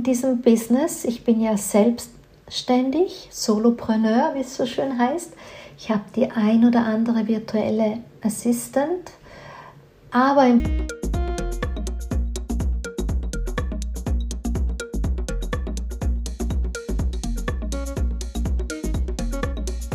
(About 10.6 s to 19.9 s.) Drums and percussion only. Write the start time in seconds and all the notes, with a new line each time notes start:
10.65 kick, low bongo, cabasa
10.79 high bongo
10.89 closed hi-hat
11.03 high bongo, low bongo, cabasa
11.14 kick, cabasa, claves
11.28 high bongo
11.38 closed hi-hat, cowbell, low bongo
11.52 high bongo, cabasa
11.63 kick, cross-stick, cabasa
11.77 low bongo, claves
11.87 closed hi-hat, high bongo
12.01 cabasa
12.11 kick, cowbell, high bongo, low bongo, cabasa
12.36 closed hi-hat, high bongo, claves
12.50 low bongo, cabasa
12.60 kick, high bongo, cabasa
12.84 closed hi-hat, low bongo
12.98 high bongo, cabasa, claves
13.09 kick, cabasa
13.23 high bongo, low bongo
13.33 closed hi-hat
13.47 high bongo, cabasa
13.58 kick, cross-stick, low bongo, cabasa, claves
13.72 high bongo
13.82 closed hi-hat
13.96 low bongo, cabasa
14.07 kick, cowbell, high bongo, cabasa
14.20 claves
14.31 closed hi-hat, high bongo, low bongo
14.45 cabasa
14.55 kick, high bongo, cabasa
14.69 low bongo
14.80 closed hi-hat, high bongo, claves
14.94 cabasa
15.04 kick, low bongo, cabasa
15.18 high bongo
15.28 closed hi-hat, cowbell
15.42 high bongo, low bongo, cabasa, claves
15.53 kick, cross-stick, cabasa
15.67 high bongo
15.77 closed hi-hat, low bongo
15.91 high bongo, cabasa
16.02 kick, cowbell, high bongo, cabasa
16.26 closed hi-hat, ride, low bongo
16.40 high bongo, cabasa
16.50 kick, cabasa, claves
16.64 high bongo, low bongo
16.75 closed hi-hat, ride
16.89 high bongo, cabasa
16.99 kick, low bongo, cabasa
17.13 ride, high bongo, claves
17.24 closed hi-hat, ride
17.37 low bongo, cabasa
17.48 kick, cross-stick, high bongo, cabasa
17.72 closed hi-hat, ride, high bongo, low bongo, claves
17.86 cabasa
17.97 kick, cowbell, high bongo, cabasa
18.11 low bongo
18.21 closed hi-hat, ride, high bongo
18.35 cabasa, claves
18.45 kick, low bongo, cabasa
18.59 high bongo
18.70 closed hi-hat, ride
18.84 high bongo, low bongo, cabasa
18.94 kick, cabasa, claves
19.08 high bongo
19.19 closed hi-hat, ride, cowbell, low bongo
19.33 high bongo, cabasa
19.43 kick, cross-stick, cabasa
19.57 low bongo, claves
19.67 closed hi-hat, ride, high bongo
19.81 cabasa
19.92 kick, cowbell, high bongo, low bongo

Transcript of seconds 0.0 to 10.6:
diesem Business, ich bin ja selbstständig, Solopreneur, wie es so schön heißt. Ich habe die ein oder andere virtuelle Assistant, aber im